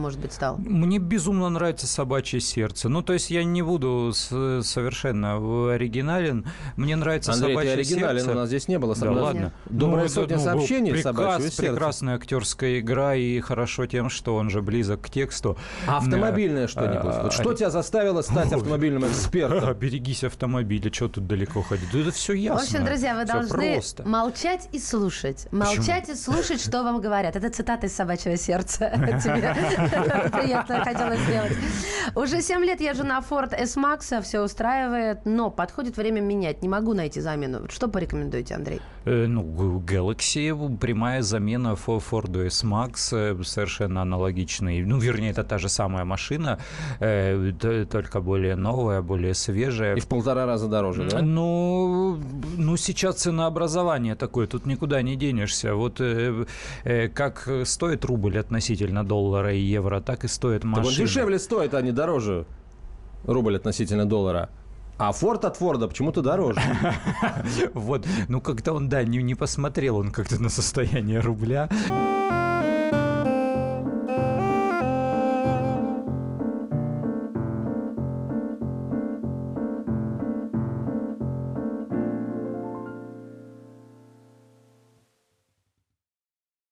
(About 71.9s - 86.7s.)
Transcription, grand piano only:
71.96 72.17 A3 medium
71.96 72.17 A#3 soft
71.96 72.17 C4 soft
71.96 72.18 D4 medium
72.29 72.56 F1 medium
72.60 72.81 A3 medium
72.60 72.81 A#3 soft
72.60 72.81 C4 soft
72.60 72.81 D4 medium
72.91 73.18 F1 medium
72.91 73.18 A2 medium
73.22 73.43 A3 soft
73.22 73.43 A#3 soft
73.22 73.44 C4 soft
73.22 73.44 D4 medium
73.54 73.81 F1 medium
73.85 74.06 A3 medium
73.85 74.07 A#3 soft
73.85 74.07 C4 soft
73.85 74.07 D4 medium
74.17 74.44 F1 medium
74.17 74.44 A2 medium
74.49 74.70 A3 soft
74.49 74.70 A#3 soft
74.49 74.70 C4 soft
74.49 74.70 D4 medium
74.80 75.08 F1 medium
75.12 75.33 A3 medium
75.12 75.33 A#3 soft
75.12 75.33 C4 soft
75.12 75.33 D4 medium
75.44 75.71 F1 medium
75.44 75.71 A2 medium
75.76 75.97 A3 medium
75.76 75.96 A#3 soft
75.76 75.97 C4 soft
75.76 75.97 D4 medium
76.07 76.34 F1 medium
76.39 76.60 A3 soft
76.39 76.60 A#3 soft
76.39 76.60 C4 soft
76.39 76.60 D4 medium
76.71 76.98 A#1 medium
76.71 76.98 D3 medium
77.03 77.23 A3 medium
77.03 77.23 A#3 soft
77.03 77.24 C4 soft
77.03 77.24 D4 medium
77.35 77.61 F1 medium
77.35 77.61 A2 medium
77.66 77.86 A3 soft
77.66 77.87 A#3 soft
77.66 77.87 C4 soft
77.66 77.87 D4 medium
77.97 78.24 F1 medium
78.29 78.50 A3 soft
78.29 78.50 A#3 soft
78.29 78.50 C4 soft
78.29 78.50 D4 medium
78.61 78.88 F1 medium
78.91 79.12 A3 soft
78.91 79.12 A#3 soft
78.91 79.12 C4 soft
78.91 79.13 D4 medium
79.23 79.50 F1 medium
79.56 79.76 A3 soft
79.56 79.77 A#3 soft
79.56 79.77 C4 soft
79.56 79.77 D4 medium
79.87 80.15 F1 medium
79.87 80.14 A2 medium
80.19 80.41 A3 medium
80.19 80.41 A#3 soft
80.19 80.41 C4 soft
80.19 80.42 D4 medium
80.53 80.81 F1 medium
80.53 80.81 A2 medium
80.87 81.09 A3 medium
80.87 81.09 A#3 soft
80.87 81.09 C4 soft
80.87 81.09 D4 soft
81.20 81.50 F1 medium
81.55 81.79 A3 soft
81.55 81.79 A#3 soft
81.55 81.79 C4 soft
81.55 81.79 D4 soft
81.90 84.93 A#2 medium
81.90 84.94 F3 medium
81.90 84.94 A3 medium
81.90 84.95 C4 medium
81.90 84.96 D4 medium
82.29 85.27 F4 soft
82.37 85.35 A4 soft
82.45 85.43 C5 soft
82.54 85.52 F5 soft
82.63 85.62 A5 soft
82.75 85.73 C6 soft
82.86 85.84 F6 soft

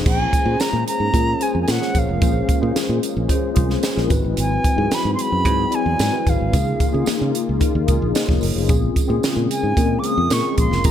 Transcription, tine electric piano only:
0.05 0.42 C#4 medium
0.05 0.43 F4 medium
0.05 0.43 G#4 medium
0.05 0.43 C5 medium
0.45 1.07 C#4 medium
0.45 1.07 F4 medium
0.45 1.07 G#4 medium
0.45 1.08 C5 medium
1.12 1.37 C#4 medium
1.12 1.38 F4 medium
1.12 1.38 G#4 medium
1.12 1.38 A#4 medium
1.40 1.77 C#4 medium
1.40 1.77 F4 medium
1.40 1.77 G#4 medium
1.40 1.78 C5 medium
1.81 2.18 C#4 medium
1.81 2.18 F4 medium
1.81 2.18 G#4 medium
1.81 2.18 C#5 medium
2.21 2.58 C#4 medium
2.21 2.59 F4 medium
2.21 2.59 G#4 medium
2.21 2.59 C5 medium
2.60 3.23 C#4 medium
2.60 3.23 F4 medium
2.60 3.23 G#4 medium
2.60 3.23 C5 medium
3.28 3.53 C#4 medium
3.28 3.53 F4 medium
3.28 3.54 G#4 medium
3.28 3.54 C5 medium
3.54 3.92 C#4 medium
3.54 3.92 F4 medium
3.54 3.93 G#4 medium
3.54 3.93 C5 medium
3.95 4.10 C#4 medium
3.95 4.10 F4 medium
3.95 4.10 G#4 medium
3.95 4.10 A#4 medium
4.09 4.71 C4 medium
4.09 4.71 E4 medium
4.09 4.72 F#4 medium
4.09 4.72 B4 medium
4.76 5.38 C4 medium
4.76 5.38 E4 medium
4.76 5.39 F#4 medium
4.76 5.39 G#4 medium
5.44 5.69 C4 medium
5.44 5.69 E4 medium
5.44 5.70 F#4 medium
5.44 5.70 G#4 medium
5.70 6.08 C4 medium
5.70 6.08 E4 medium
5.70 6.08 F#4 medium
5.70 6.09 D5 medium
6.11 6.49 C4 medium
6.11 6.49 E4 medium
6.11 6.49 F#4 medium
6.11 6.50 B4 medium
6.52 6.89 A#3 medium
6.52 6.90 D#4 medium
6.52 6.90 F4 medium
6.52 6.90 G#4 medium
6.92 7.54 A#3 medium
6.92 7.55 D#4 medium
6.92 7.54 F4 medium
6.92 7.55 G#4 medium
7.60 7.85 A#3 medium
7.60 7.85 D#4 medium
7.60 7.85 F4 medium
7.60 7.86 A#4 medium
7.86 8.24 A#3 medium
7.86 8.24 D#4 medium
7.86 8.15 F4 medium
7.86 8.15 G#4 medium
8.14 8.28 C5 medium
8.14 8.28 D#5 medium
8.27 8.40 A#4 medium
8.27 8.41 C#5 medium
8.41 8.54 A#4 medium
8.55 8.67 F4 medium
8.55 8.68 G#4 medium
8.68 9.05 C4 medium
8.68 9.05 C#4 medium
8.68 9.06 F4 medium
8.68 9.06 G#4 medium
9.07 9.70 C4 medium
9.07 9.70 C#4 medium
9.07 9.70 F4 medium
9.07 9.71 G#4 loud
9.77 10.01 C4 medium
9.77 10.02 C#4 medium
9.77 10.02 F4 medium
9.77 10.02 A#4 medium
10.03 10.40 C4 medium
10.03 10.40 C#4 medium
10.03 10.41 F4 medium
10.03 10.41 A#4 medium
10.43 10.81 C4 medium
10.43 10.81 C#4 medium
10.43 10.81 F4 medium
10.43 10.81 G#4 medium
10.84 10.90 C4 medium
10.84 10.90 C#4 medium
10.84 10.90 F4 medium
10.84 10.90 G#4 medium

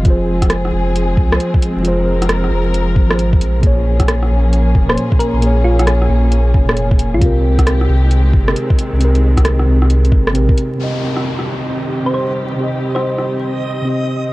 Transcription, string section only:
0.06 7.18 F3 medium
0.06 3.60 G#3 medium
0.06 3.60 C4 medium
0.06 1.83 G#4 medium
1.85 3.62 A#4 medium
3.63 7.18 A#3 medium
3.63 7.18 C#4 medium
3.63 7.18 G#4 medium
7.21 10.76 D#3 medium
7.21 10.76 G#3 medium
7.21 10.76 C4 medium
7.21 8.99 G4 medium
10.79 14.33 D#3 medium
10.79 14.33 G3 medium
10.79 14.33 C4 medium
10.79 14.33 G4 medium

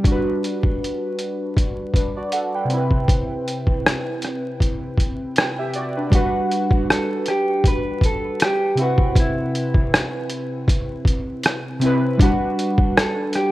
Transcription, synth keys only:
0.00 2.64 G3 medium
0.00 1.53 D4 medium
0.07 1.55 F#4 medium
0.12 1.57 B4 medium
1.96 2.16 D4 soft
1.96 2.15 B4 medium
2.17 2.32 F#4 medium
2.17 2.32 D5 medium
2.33 2.53 A4 soft
2.33 2.53 F#5 medium
2.55 2.76 B4 medium
2.55 2.90 G5 medium
2.65 5.29 C3 medium
2.69 5.31 C4 medium
2.73 5.33 E4 medium
2.73 5.35 B4 medium
5.37 5.58 B4 soft
5.37 5.57 G5 medium
5.59 5.74 G4 medium
5.59 5.74 E5 medium
5.75 5.96 F#4 medium
5.75 5.95 D5 medium
5.97 6.11 D4 soft
5.97 6.15 B4 medium
6.10 7.11 G3 medium
6.10 7.12 D4 medium
6.10 7.13 F#4 medium
6.16 7.14 B4 medium
8.75 9.99 C3 medium
8.75 10.00 C4 medium
8.75 10.01 E4 medium
8.81 10.02 B4 medium
11.79 12.07 C3 medium
11.79 12.08 C4 medium
11.79 12.09 E4 medium
11.85 12.10 B4 loud
12.17 13.18 G3 medium
12.17 13.19 D4 medium
12.17 13.20 F#4 medium
12.23 13.21 B4 medium

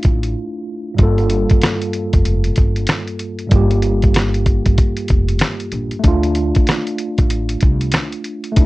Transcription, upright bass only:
0.05 0.33 A1 medium
0.99 1.45 G1 loud
2.14 2.52 F1 medium
2.58 2.85 G1 loud
3.52 4.62 G1 loud
4.66 4.77 G1 medium
5.10 5.38 F1 medium
5.72 5.90 A#1 medium
6.04 6.50 D2 loud
7.19 7.57 A1 medium
7.63 7.91 C2 loud
8.57 8.66 D2 loud

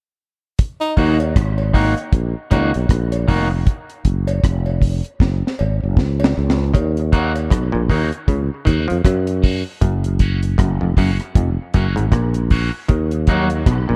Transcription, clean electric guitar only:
0.97 1.16 D#3 medium
0.97 1.16 A#3 medium
0.97 1.16 D#4 medium
0.97 1.17 F#4 loud
1.74 1.93 D#3 medium
1.74 1.93 A#3 medium
1.74 1.93 D#4 medium
1.74 1.94 F#4 medium
2.51 2.70 D#3 medium
2.51 2.70 A#3 medium
2.51 2.70 D#4 medium
2.51 2.71 F#4 medium
3.28 3.47 D#3 medium
3.28 3.47 A#3 medium
3.28 3.47 D#4 loud
3.28 3.48 F#4 medium
3.50 muted clean electric guitar stroke soft
7.12 7.31 F#3 medium
7.12 7.32 A#3 medium
7.12 7.32 D#4 medium
7.12 7.32 F#4 loud
7.90 8.08 F#3 medium
7.90 8.09 A#3 medium
7.90 8.09 D#4 medium
7.90 8.09 F#4 medium
8.65 8.85 F#3 medium
8.65 8.85 A#3 medium
8.65 8.85 D#4 loud
8.65 8.86 F#4 loud
9.42 9.62 F#3 medium
9.42 9.62 A#3 medium
9.42 9.62 D#4 medium
9.42 9.63 F#4 loud
10.20 10.39 F#3 medium
10.20 10.39 A#3 medium
10.20 10.40 C#4 loud
10.20 10.40 F#4 medium
10.97 11.16 F#3 medium
10.97 11.16 A#3 medium
10.97 11.17 C#4 medium
10.97 11.17 F#4 medium
11.75 11.93 F#3 medium
11.75 11.93 A#3 medium
11.75 11.94 C#4 medium
11.75 11.94 F#4 medium
12.51 12.70 F#3 medium
12.51 12.70 A#3 loud
12.51 12.70 C#4 loud
12.51 12.70 F#4 loud
13.29 13.47 F#3 medium
13.29 13.47 A#3 loud
13.29 13.47 D#4 medium
13.29 13.47 F#4 loud

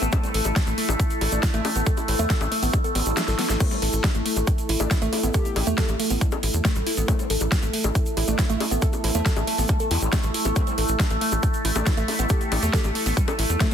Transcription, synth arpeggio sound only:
0.02 0.12 B3 medium
0.13 0.23 A3 medium
0.23 0.28 G3 medium
0.34 0.39 A4 medium
0.67 0.74 A3 medium
0.78 0.88 A3 medium
1.21 1.32 E4 medium
1.32 1.39 A3 medium
1.43 1.50 E4 medium
1.54 1.58 A3 loud
1.65 1.75 A3 medium
1.76 1.86 B3 medium
1.86 1.97 A4 medium
1.97 2.04 E4 medium
2.08 2.19 E4 medium
2.19 2.26 A3 loud
2.30 2.37 A4 loud
2.52 2.62 A3 medium
2.63 2.73 B3 medium
2.73 2.84 G3 medium
2.84 2.91 A4 medium
2.95 3.02 B3 medium
3.17 3.27 A3 medium
3.28 3.35 A4 medium
3.39 3.46 B3 medium
3.50 3.57 A3 medium
3.60 3.71 A3 medium
3.71 3.76 G3 medium
3.82 3.86 A4 medium
4.15 4.22 A3 medium
4.26 4.36 A3 medium
4.69 4.79 E4 medium
4.80 4.87 A3 medium
4.91 4.98 E4 medium
5.02 5.06 A3 loud
5.13 5.23 A3 medium
5.23 5.34 B3 medium
5.34 5.45 A4 medium
5.56 5.66 E4 medium
5.67 5.74 A3 loud
5.78 5.85 A4 loud
6.00 6.10 A3 medium
6.10 6.21 B3 medium
6.21 6.32 G3 medium
6.32 6.39 A4 medium
6.43 6.53 E4 medium
6.65 6.72 A3 loud
6.76 6.83 G3 medium
6.87 6.94 E4 medium
6.97 7.08 B3 medium
7.08 7.19 A3 medium
7.19 7.23 G3 medium
7.30 7.34 A4 medium
7.63 7.70 A3 medium
7.73 7.84 A3 medium
8.17 8.27 E4 medium
8.28 8.35 A3 medium
8.39 8.46 E4 medium
8.50 8.54 A3 loud
8.60 8.71 A3 medium
8.71 8.82 B3 medium
8.82 8.92 A4 medium
9.04 9.14 E4 medium
9.15 9.22 A3 loud
9.26 9.33 A4 loud
9.47 9.58 A3 medium
9.58 9.69 B3 medium
9.69 9.79 G3 medium
9.80 9.87 A4 medium
9.91 10.01 E4 medium
10.13 10.20 A3 loud
10.24 10.31 G3 medium
10.34 10.41 E4 medium
10.45 10.56 B3 medium
10.56 10.66 A3 medium
10.67 10.71 G3 medium
10.78 10.82 A4 medium
11.10 11.18 A3 medium
11.21 11.32 A3 medium
11.65 11.75 E4 medium
11.76 11.83 A3 medium
11.87 11.94 E4 medium
11.97 12.02 A3 loud
12.08 12.19 A3 medium
12.19 12.29 B3 medium
12.30 12.40 A4 medium
12.52 12.62 E4 medium
12.63 12.70 A3 loud
12.73 12.81 A4 loud
12.95 13.06 A3 medium
13.06 13.16 B3 medium
13.17 13.27 G3 medium
13.28 13.35 A4 medium
13.39 13.49 E4 medium
13.60 13.68 A3 loud

